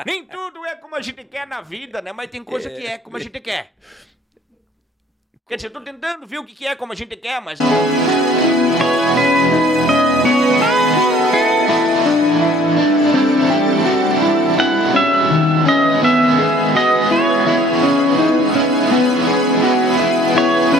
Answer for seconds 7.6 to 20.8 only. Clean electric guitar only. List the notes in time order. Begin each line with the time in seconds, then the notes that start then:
Already playing: B3
7.71 G#4
8.07 F#4
8.44 E4
8.80 E4
9.16 C#4
9.52 D#4
9.88 C#4
10.24 B3
10.61 G#4
10.97 F#4
11.33 E4
11.69 E4
12.05 D4
12.41 E4
12.77 D4
13.14 C4
13.50 G4
13.86 F#4
14.22 E4
14.58 E4
14.94 C#4
15.30 D#3
15.66 C#4
16.03 B3
16.39 G#4
16.75 F#4
17.11 E4
17.47 E4
17.83 C#4
18.18 D#4
18.55 C#4
18.91 B3
19.27 G#4
19.63 F#4
19.99 E4
20.36 E4
20.72 C#4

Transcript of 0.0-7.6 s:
Nem tudo é como a gente quer na vida, né? Mas tem coisa que é como a gente quer. Quer dizer, eu tô tentando ver o que que é como a gente quer, mas